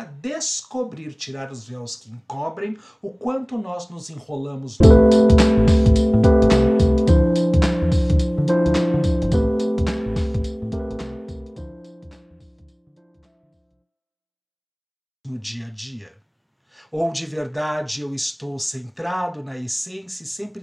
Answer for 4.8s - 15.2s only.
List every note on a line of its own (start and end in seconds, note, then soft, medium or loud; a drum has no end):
4.83 4.97 A1 loud
4.83 5.55 A3 medium
4.83 5.55 C4 medium
4.83 5.56 G4 medium
4.83 4.92 A4 medium
4.83 kick loud
4.83 closed hi-hat medium
4.83 tambourine medium
4.91 5.59 B4 medium
5.11 closed hi-hat medium
5.11 tambourine medium
5.30 5.37 C2 medium
5.30 kick medium
5.30 closed hi-hat medium
5.39 muted fingered electric bass stroke soft
5.39 snare loud
5.39 clap loud
5.39 closed hi-hat medium
5.39 tambourine loud
5.57 5.65 A1 medium
5.68 kick loud
5.68 snare medium
5.68 open hi-hat medium
5.68 tambourine medium
5.86 5.93 A1 medium
5.86 kick medium
5.86 closed hi-hat medium
5.96 muted fingered electric bass stroke medium
5.96 closed hi-hat medium
5.96 tambourine medium
6.14 6.21 A2 loud
6.24 6.76 A3 medium
6.24 6.76 C4 medium
6.24 6.77 G4 medium
6.24 6.77 B4 loud
6.24 kick loud
6.24 closed hi-hat medium
6.42 6.49 A1 medium
6.42 closed hi-hat medium
6.51 6.65 C2 loud
6.51 snare loud
6.51 clap medium
6.51 closed hi-hat medium
6.51 tambourine loud
6.79 6.93 C2 medium
6.79 kick medium
6.79 closed hi-hat medium
6.79 tambourine medium
6.98 closed hi-hat medium
7.07 7.21 D2 loud
7.07 7.80 F3 medium
7.07 7.80 D4 medium
7.07 7.80 E4 medium
7.07 7.80 C5 medium
7.07 kick loud
7.07 closed hi-hat medium
7.07 tambourine medium
7.36 closed hi-hat medium
7.36 tambourine medium
7.54 7.61 D2 medium
7.54 kick medium
7.54 closed hi-hat medium
7.63 muted fingered electric bass stroke soft
7.63 snare loud
7.63 clap loud
7.63 closed hi-hat medium
7.63 tambourine medium
7.82 7.89 E2 medium
7.92 kick loud
7.92 open hi-hat medium
7.92 tambourine medium
8.10 8.17 D2 medium
8.10 kick medium
8.10 closed hi-hat medium
8.19 muted fingered electric bass stroke medium
8.19 closed hi-hat medium
8.19 tambourine medium
8.38 8.45 D3 loud
8.48 9.01 F3 medium
8.48 9.01 D4 medium
8.48 9.01 E4 medium
8.48 9.01 C5 loud
8.48 closed hi-hat medium
8.66 8.73 D2 medium
8.66 closed hi-hat medium
8.75 snare loud
8.75 clap medium
8.75 closed hi-hat medium
8.75 tambourine medium
8.94 9.01 D3 loud
9.04 kick medium
9.04 closed hi-hat medium
9.04 tambourine medium
9.22 9.29 G1 medium
9.22 closed hi-hat soft
9.32 9.46 A1 loud
9.32 10.04 A3 medium
9.32 10.05 C4 medium
9.32 10.05 G4 medium
9.32 10.05 B4 medium
9.32 kick loud
9.32 closed hi-hat medium
9.32 tambourine medium
9.60 closed hi-hat medium
9.60 tambourine medium
9.78 9.86 C2 medium
9.78 kick medium
9.78 closed hi-hat medium
9.87 snare loud
9.87 clap loud
9.87 closed hi-hat medium
9.87 tambourine medium
10.06 10.13 A1 medium
10.16 kick medium
10.16 snare medium
10.16 open hi-hat medium
10.16 tambourine medium
10.34 10.42 A1 medium
10.34 kick medium
10.34 closed hi-hat medium
10.44 muted fingered electric bass stroke soft
10.44 closed hi-hat medium
10.44 tambourine medium
10.62 10.70 A2 medium
10.72 11.25 A3 medium
10.72 11.25 C4 medium
10.72 11.25 G4 medium
10.72 10.81 A#4 medium
10.72 kick medium
10.72 closed hi-hat medium
10.80 11.29 B4 medium
10.90 10.98 A1 loud
10.90 closed hi-hat medium
11.00 11.14 C2 medium
11.00 snare loud
11.00 clap medium
11.00 closed hi-hat medium
11.00 tambourine medium
11.28 11.42 C2 medium
11.28 kick medium
11.28 closed hi-hat medium
11.28 tambourine medium
11.46 closed hi-hat soft
11.56 11.70 D2 loud
11.56 12.28 F3 medium
11.56 12.29 D4 medium
11.56 12.29 E4 medium
11.56 12.29 C5 medium
11.56 kick loud
11.56 closed hi-hat medium
11.56 tambourine medium
11.84 closed hi-hat medium
11.84 tambourine medium
12.02 12.10 D2 medium
12.02 kick loud
12.02 closed hi-hat medium
12.12 snare loud
12.12 clap loud
12.12 closed hi-hat medium
12.12 tambourine loud
12.30 12.38 E2 medium
12.40 kick loud
12.40 open hi-hat medium
12.40 tambourine medium
12.58 12.66 D2 medium
12.58 kick medium
12.58 closed hi-hat medium
12.68 closed hi-hat medium
12.68 tambourine medium
12.87 12.94 D3 loud
12.96 13.49 F3 medium
12.96 13.49 D4 medium
12.96 13.50 E4 medium
12.96 13.50 C5 medium
12.96 closed hi-hat medium
13.14 13.22 D2 medium
13.14 kick medium
13.14 closed hi-hat medium
13.23 13.77 E5 medium
13.23 snare loud
13.23 clap loud
13.23 closed hi-hat medium
13.23 tambourine loud
13.43 13.50 D3 loud
13.52 kick medium
13.52 open hi-hat medium
13.52 tambourine medium
13.70 13.78 C2 medium
13.70 closed hi-hat soft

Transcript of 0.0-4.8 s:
descobrir, tirar os véus que encobrem, o quanto nós nos enrolamos